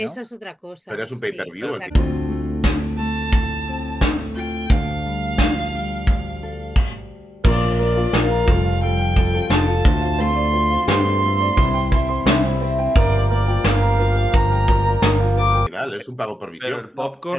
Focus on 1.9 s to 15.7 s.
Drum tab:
CC |--------|------x-|x-------|--------|
SD |--o---o-|--o-----|--o---o-|--o---o-|
BD |o-o-o-o-|o-o-o-o-|o--o-o-o|----oo--|

CC |--------|
SD |--o---o-|
BD |o---oo--|